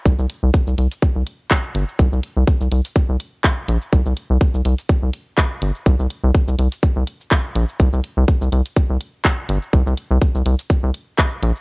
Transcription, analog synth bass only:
0.06 0.15 C2 loud
0.19 0.26 C2 loud
0.43 0.51 C2 loud
0.67 0.75 C2 medium
0.78 0.87 C2 medium
1.16 1.23 C2 medium
1.75 1.84 G1 loud
1.99 2.08 C2 loud
2.12 2.20 C2 loud
2.37 2.44 C2 loud
2.61 2.68 C2 medium
2.72 2.81 C2 medium
3.09 3.17 C2 loud
3.68 3.78 A#1 loud
3.93 4.02 C2 loud
4.06 4.13 C2 loud
4.30 4.38 C2 loud
4.54 4.62 C2 medium
4.65 4.74 C2 medium
5.03 5.10 C2 medium
5.62 5.71 G1 loud
5.86 5.95 C2 loud
5.99 6.07 C2 loud
6.24 6.31 C2 loud
6.48 6.55 C2 medium
6.59 6.68 C2 medium
6.96 7.04 C2 loud
7.55 7.65 A#1 loud
7.80 7.89 C2 loud
7.93 8.01 C2 loud
8.17 8.25 C2 loud
8.41 8.49 C2 medium
8.52 8.61 C2 loud
8.90 8.97 C2 medium
9.49 9.58 G1 loud
9.73 9.82 C2 loud
9.87 9.94 C2 loud
10.11 10.18 C2 loud
10.35 10.42 C2 medium
10.46 10.55 C2 medium
10.83 10.91 C2 loud
11.43 11.52 A#1 loud

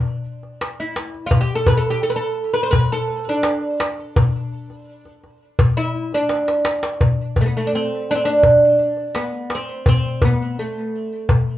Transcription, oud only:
0.80 1.25 E4 medium
1.26 1.40 F4 medium
1.41 1.54 G4 medium
1.55 1.67 A4 medium
1.68 1.77 B4 medium
1.77 1.89 A4 medium
1.90 2.03 G4 medium
2.03 2.09 A4 medium
2.10 2.16 B4 medium
2.16 2.53 A4 medium
2.54 2.62 B4 medium
2.63 2.70 C5 medium
2.71 2.92 B4 medium
2.92 3.29 A4 medium
3.29 5.14 D4 medium
5.77 6.14 E4 medium
6.14 6.84 D4 medium
7.41 7.45 A3 medium
7.46 7.52 B3 medium
7.57 7.76 A3 medium
7.67 7.73 D4 medium
7.75 8.07 C4 medium
8.11 8.15 D4 medium
8.15 8.22 C4 medium
8.25 9.19 D4 medium
9.15 9.52 B3 medium
9.55 9.87 C4 medium
9.89 10.24 C4 loud
10.25 10.59 B3 medium
10.59 11.58 A3 medium

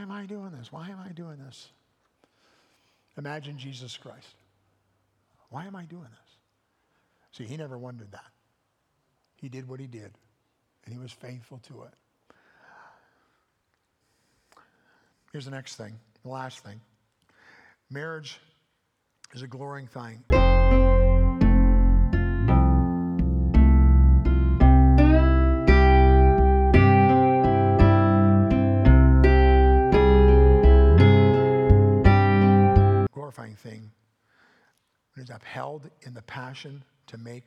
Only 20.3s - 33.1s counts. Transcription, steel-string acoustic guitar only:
20.32 22.47 F2 medium
20.32 24.59 C5 medium
20.71 24.57 C4 soft
21.41 23.53 A3 medium
22.13 24.24 F4 soft
22.48 24.61 F2 medium
23.54 24.56 A3 medium
24.25 24.57 F4 soft
24.60 26.73 C3 medium
24.98 25.18 D#4 medium
25.18 26.39 E4 medium
25.67 27.78 G3 medium
25.67 26.72 G4 loud
26.73 28.82 C3 medium
26.73 28.51 G4 medium
27.09 28.50 C4 soft
27.43 27.78 E4 soft
27.79 28.81 G3 medium
27.79 29.57 E4 medium
28.50 30.28 C4 soft
28.85 30.97 C3 medium
29.24 29.93 G4 medium
29.92 32.03 G3 medium
29.92 30.99 G#4 loud
30.28 31.33 C4 soft
30.64 32.75 E4 soft
30.98 33.06 C3 medium
30.98 32.05 G#4 loud
31.34 32.41 C4 soft
32.04 33.06 G3 medium
32.04 33.07 G4 medium
32.41 33.07 C4 soft
32.76 33.07 E4 soft

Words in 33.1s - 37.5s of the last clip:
glorifying thing it's upheld in the passion to make